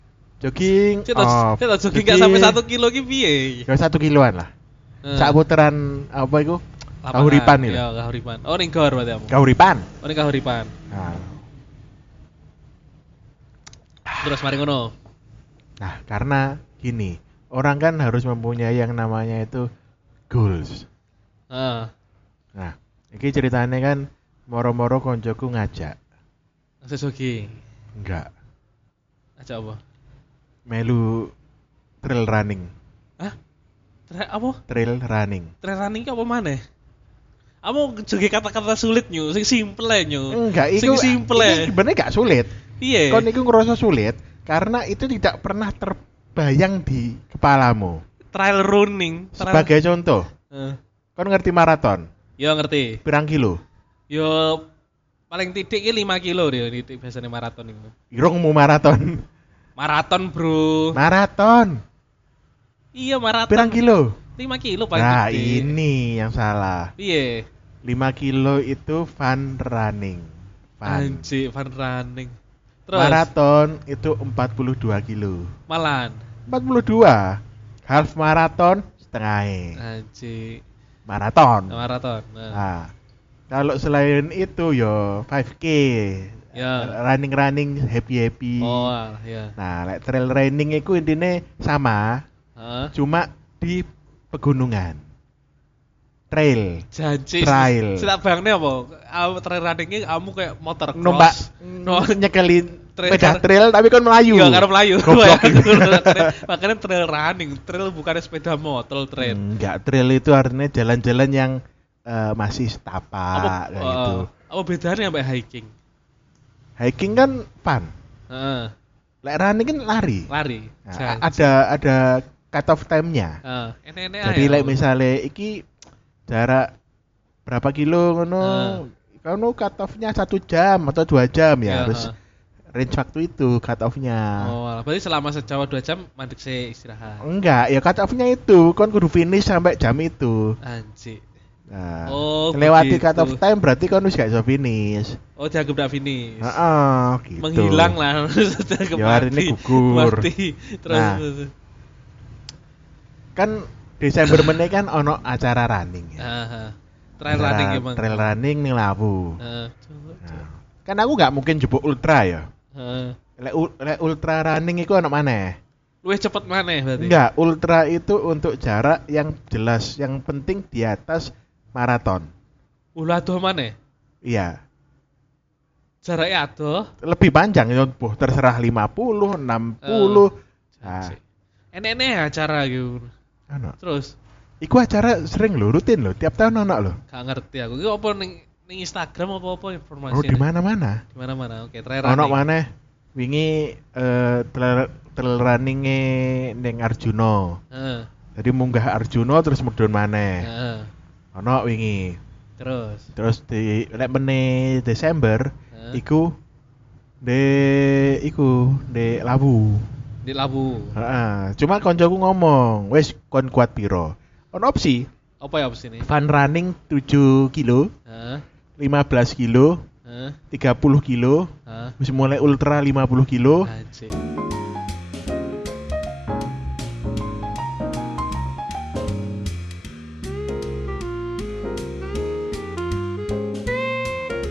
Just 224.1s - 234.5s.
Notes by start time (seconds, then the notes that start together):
Already playing: C#6
224.11 D#2 E3 A3 D4 F#4, ride
224.36 D#3 G#3 C#4 F4 C6
224.49 G2 A#5, hi-hat pedal, ride
224.75 G#5
224.88 F2, hi-hat pedal, ride
225.13 snare, ride
225.26 D#2 C#3 G3 C4 F4 D#5, ride
225.52 G#4
225.65 D2 C5, hi-hat pedal, ride
225.89 D#5, kick, ride
226.03 C#2 F5, ride
226.27 A#2 D#3 G#3 C#4 G#5
226.41 C2, ride
226.65 kick
226.79 A#1, snare, hi-hat pedal, ride
227.03 A#2 D#3 G#3 C#4, kick
227.17 G#1, ride
227.21 C6
227.43 G#5
227.55 C2 A#5, ride
227.80 F3 A#3 C4 D#4 D#5
227.92 B1, hi-hat pedal, ride
227.97 G#5
228.18 C6, kick, ride
228.31 C2 A#5, ride
228.56 G#5, muted upright bass stroke
228.69 D#2, ride
228.75 G5
228.94 A#2 D#3 C#4 G#4 C5, snare
229.07 G2, ride
229.45 F2, hi-hat pedal, ride
229.71 ride
229.84 D#2, ride
230.23 C#2 G#4, hi-hat pedal, ride
230.47 G#3 C4 F4 A#4, ride
230.61 C2, ride
230.88 G4
231.00 A#1 F4, ride
231.38 G#1 G#4, ride
231.63 G3 C4 F4 A#4
231.77 C#2, hi-hat pedal, ride
232.01 G#4
232.14 D#2 F3 A#3 D#4 G#4, ride
232.52 F2 G4, hi-hat pedal, ride
232.77 F4, ride
232.91 G2, ride
233.17 G#4
233.28 G#2 G#3 C#4 G4 C5, ride
233.54 snare
233.66 A#2 C5, ride
234.05 F2, hi-hat pedal, ride
234.18 D#2
234.29 C#2 C4 F4 A#4 C#5, ride
234.43 D#2 G#4, ride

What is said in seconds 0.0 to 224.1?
Jogging. Kita oh, kita jogging gak sampai satu kilo ki piye? Enggak satu kiloan lah. Eh, Sak putaran apa itu? Kahuripan itu. Iya, kahuripan. Oh ning gor berarti kamu. Kahuripan. Oh ning kahuripan. Nah, Terus mari ngono. nah, karena gini, orang kan harus mempunyai yang namanya itu goals. Heeh. Nah, ini ceritanya kan moro-moro koncoku ngajak. Jogging. Enggak, Aja apa? Melu trail running. Hah? Tra apa? Trail running. Trail running apa maneh? Kamu juga kata-kata sulit nyu, sing simple nyu. Enggak, sing itu simple ae. ini sebenarnya gak sulit. Piye? Kon itu ngerasa sulit karena itu tidak pernah terbayang di kepalamu. trial running. Trial- Sebagai contoh, Eh, kon ngerti maraton, yo ngerti. pirang kilo? Yo paling titik 5 kilo dia biasanya maraton itu. Irung mau maraton. Maraton, Bro. Maraton. iya, maraton. Pirang kilo? 5 kilo paling Nah, titik. ini yang salah. Piye? 5 kilo itu fun running. Fun. Anjir, fun running. Terus Maraton itu 42 kilo. malan. 42. Half maraton setengah. Anjir. Maraton. Maraton. Nah. Nah, kalau selain itu yo 5K. Ya. Running-running happy-happy. Oh, alah, ya. Nah, like trail running itu intinya sama, Heeh. cuma di pegunungan. Trail. Janji. Trail. Tidak bayangnya apa? Kamu trail running ini kamu kayak motor cross. Numpak No. nyekelin Trail- sepeda trail tapi kan melayu. Iya, karena Melayu. Makanya- trail running, trail bukan sepeda motor, trail. Enggak, trail itu artinya jalan-jalan yang eh, masih setapak kayak eh, gitu. apa bedanya sampai hiking? Hiking kan fun. Heeh. Like running kan lari. lari. Nah, ada ada cut off time-nya. Heeh. Enek-enek Jadi ae, like misalnya iki jarak berapa kilo ngono, Ah. kamu cut off-nya satu jam atau dua jam ya, Ya, harus ha. range waktu itu cut off-nya. Oh, alah. berarti selama sejauh dua jam mandek saya istirahat. Enggak, ya cut off-nya itu, kan kudu finish sampai jam itu. Anjir. Nah, Oh, lewati begitu. cut off time berarti kan wis gak iso finish. Oh, dianggap udah finish. Heeh, gitu. Menghilang lah sudah Ya, hari ini gugur. Mati. Terus, Nah. Kan Desember meneh kan ono acara running ya. Aha. Trail Acara running gimana? Trail running ning Lawu. Coba, Nah, kan aku nggak mungkin jebuk ultra ya. Heeh. Lek ultra running itu ono mana? Luwih cepet mana berarti? Enggak, ultra itu untuk jarak yang jelas, yang penting di atas maraton. Ulah adoh mana? Iya, Jaraknya adoh. lebih panjang ya, boh, terserah 50, 60. Nah, Janji. Enek-enek acara gitu. ono. Terus Iku acara sering lo, rutin lo, tiap tahun ono lo. gak ngerti aku. Iki apa ning ning Instagram apa apa informasi? Oh, di mana-mana. Di mana-mana. Oke, trail Ono running. mana? Wingi eh trail, trail running-e ning Arjuna. Heeh. Jadi munggah Arjuna terus mudhun maneh. Heeh. Ono wingi. Terus. Terus di lek Desember Heeh. iku de iku de Lawu. Di Labu. Heeh, cuma koncoku ngomong, wes kon kuat piro? Ono opsi Apa ya opsi ini? fun running 7 kilo, Heeh. 15 kilo, Heeh. 30 kilo, Heeh. wis mulai ultra 50 kilo Anjir.